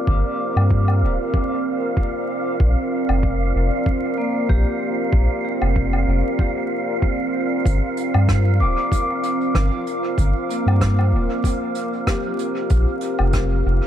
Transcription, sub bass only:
0.07 G1
0.56 G2
1.02 D1
2.60 A#1
3.09 F1
3.55 F1
4.49 A#1
5.13 A#1
5.62 F1
6.07 F1
7.65 G1
8.14 G2
8.60 D1
9.55 G1
10.18 G1
10.66 G2
11.12 D1
12.71 A#1
13.19 F1
13.65 F1

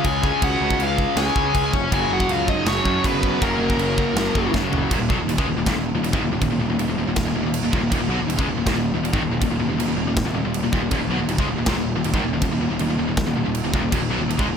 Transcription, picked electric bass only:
0.05 C#2
0.42 C#2
0.61 C#2
0.79 C#2
1.16 C#2
1.36 C#2
1.55 C#2
1.73 F1
1.92 F#1
2.09 F#1
2.28 C#2
2.65 F#1
2.85 F#2
3.05 F#1
3.42 F#1
3.58 F#1
3.77 F#1
4.14 F#1
4.35 F#1
4.54 F#1
4.71 F#1
4.91 D#1
4.98 D#1
5.09 B1
5.17 D#1
5.27 D#1
5.38 C#2
5.45 D#1
5.56 D#1
5.66 D#1
5.74 D#1
5.93 D#1
6.01 D#1
6.13 G#1
6.21 D#1
6.30 D#1
6.42 D#1
6.50 D#1
6.59 D#1
6.68 D#1
6.77 D#1
6.87 D#1
6.97 D#1
7.07 D#1
7.24 D#1
7.34 D#1
7.43 D#1
7.62 D#1
7.73 D#1
7.81 D#1
7.92 D#1
7.99 D#1
8.08 B1
8.17 D#1
8.27 D#1
8.39 C#2
8.46 D#1
8.55 D#1
8.66 D#1
8.73 D#1
8.92 D#1
9.02 D#1
9.13 G#1
9.21 D#1
9.30 D#1
9.42 D#1
9.49 D#1
9.59 D#1
9.68 D#1
9.77 D#1
9.86 D#1
9.96 D#1
10.05 D#1
10.23 D#1
10.33 D#1
10.42 D#1
10.62 D#1
10.73 D#1
10.81 D#1
10.92 D#1
11.00 D#1
11.09 B1
11.18 D#1
11.27 D#1
11.38 C#2
11.47 D#1
11.56 D#1
11.67 D#1
11.76 D#1
11.95 D#1
12.04 D#1
12.13 G#1
12.22 D#1
12.32 D#1
12.42 D#1
12.50 D#1
12.59 D#1
12.70 D#1
12.79 D#1
12.88 D#1
12.98 D#1
13.07 D#1
13.27 D#1
13.37 D#1
13.46 D#1
13.64 D#1
13.74 D#1
13.83 D#1
13.92 D#1
14.01 D#1
14.10 B1
14.19 D#1
14.28 D#1
14.39 C#2
14.46 D#1

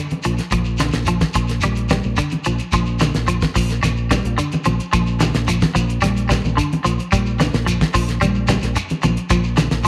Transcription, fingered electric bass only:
0.11 muted fingered electric bass stroke
0.26 A#1
0.53 A#1
0.94 A#1
1.35 A#1
1.63 A#1
2.05 A#1
2.34 muted fingered electric bass stroke
2.47 A#1
2.73 A#1
3.15 A#1
3.56 A#1
3.84 A#1
4.25 A#1
4.53 muted fingered electric bass stroke
4.66 A#1
4.94 A#1
5.35 A#1
5.76 A#1
6.03 A#1
6.44 A#1
6.72 muted fingered electric bass stroke
6.85 A#1
7.13 A#1
7.53 A#1
7.95 A#1
8.22 A#1
8.63 A#1
8.90 muted fingered electric bass stroke
9.04 A#1
9.30 A#1
9.72 A#1

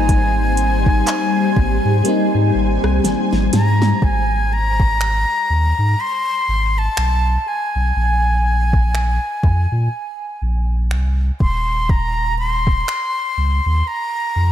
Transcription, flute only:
Already playing: G#5
3.54 A#5
4.04 G#5
4.53 A#5
6.00 C6
6.78 A5
7.48 G#5
11.41 C6
11.90 A#5
12.39 C6
13.87 A#5

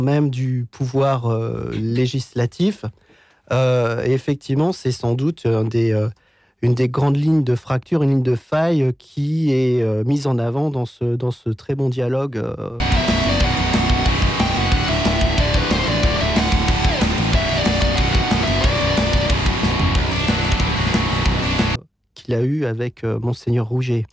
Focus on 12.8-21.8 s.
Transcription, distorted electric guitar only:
Already playing: B1 F#2 B2
13.41 B1 F#2 B2
14.06 B1 F#2 B2
14.71 D2 A2 D3
15.36 D2 A2 D3
16.03 D2 A2 D3
16.68 D2 A2 D3
17.32 B1 F#2 B2
17.98 B1 F#2 B2
18.63 B1 F#2 B2
19.29 B1 F#2 B2
19.95 B1
20.12 D4
20.29 F#3
20.44 F#2
20.60 B2
20.77 F#3
20.92 F#2
21.09 B2
21.26 B1
21.42 D4
21.58 F#3

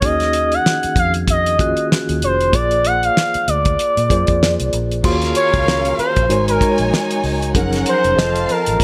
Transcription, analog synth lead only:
0.05 D#5
0.54 F#5
0.99 F5
1.30 D#5
2.24 C5
2.54 D5
2.86 F#5
3.04 F5
3.49 D5
5.36 C#5
5.99 C5
6.49 A#4
7.89 C5
8.51 A#4

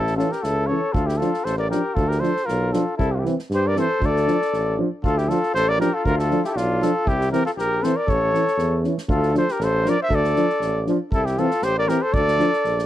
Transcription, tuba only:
Already playing: A1
0.44 C#2
0.94 D2
1.45 A1
1.96 D2
2.49 B1
2.99 C2
3.50 G2
4.00 D2
4.53 A1
5.04 D2
5.55 A1
6.05 D2
6.55 B1
7.06 C2
7.57 A#1
8.08 A1
8.58 E2
9.09 D2
9.59 A1
10.09 D2
10.60 A1
11.11 C2
11.62 A1
12.13 D2
12.65 A#1

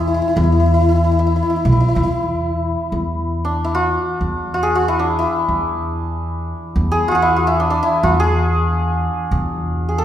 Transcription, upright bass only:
Already playing: E2
0.36 E2
1.65 B1
1.96 E2
2.92 E2
4.21 E2
5.48 E2
6.76 E2
8.03 E2
9.31 E2

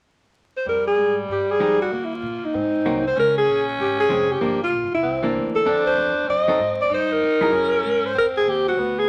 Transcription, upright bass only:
0.66 F2
0.97 G#2
1.28 G2
1.60 F2
1.92 D#2
2.23 A#2
2.43 muted upright bass stroke
2.54 G#2
2.85 C2
3.16 C#2
3.47 A#1
3.79 G#1
4.10 F1
4.40 G1
4.72 A#1
4.82 G1
4.92 F1
5.02 C2
5.34 D2
5.65 F2
5.96 E2
6.28 F#2
6.59 G#2
6.90 G2
7.21 F2
7.52 F#2
7.84 G#2
8.15 F2
8.46 D#2
8.77 D2

